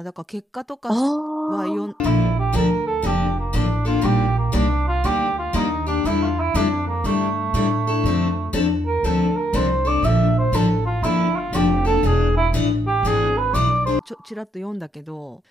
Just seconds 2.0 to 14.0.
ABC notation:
X:1
M:4/4
L:1/8
Q:"Swing" 1/4=120
K:Bblyd
V:1 name="Cor anglais"
E G B A G B, D F | G B, D F G F _E D | (3E F E D B, A,4- | A,2 z B A B c d |
e c A F E F G A | ^G E z =G ^G =B d c |]
V:2 name="Steel-string acoustic guitar"
[D,F,B,DA] z [D,F,B,DA] z [D,F,B,DA] z [D,F,B,DA] [B,DA] | [_E,G,B,DG] z [E,G,B,DG] z [E,G,B,DG] z [E,G,B,DG] [B,DG] | [D,G,DEA] z [D,G,DEA] z [D,G,DEA] z [D,G,DEA] [DEA] | [D,F,CDA] z [D,F,CDA] z [D,F,CDA] z [D,F,CDA] [CDA] |
[D,F,B,DA] z [D,F,B,DA] z [D,F,B,DA] z [D,F,B,DA] [B,DA] | [E,=B,D^G] z [E,B,DG] z [E,B,DG] z [E,B,DG] [B,DG] |]
V:3 name="Upright bass" clef=bass
B,,,2 D,,2 F,,,2 A,,,2 | B,,,2 C,,2 D,,2 _E,,2 | E,,2 F,,2 G,,2 A,,2 | F,,2 E,,2 D,,2 C,,2 |
B,,,2 A,,,2 G,,,2 F,,,2 | E,,,2 A,,,2 ^G,,,2 =B,,,2 |]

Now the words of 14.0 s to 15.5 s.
ちょちらっと読んだけど。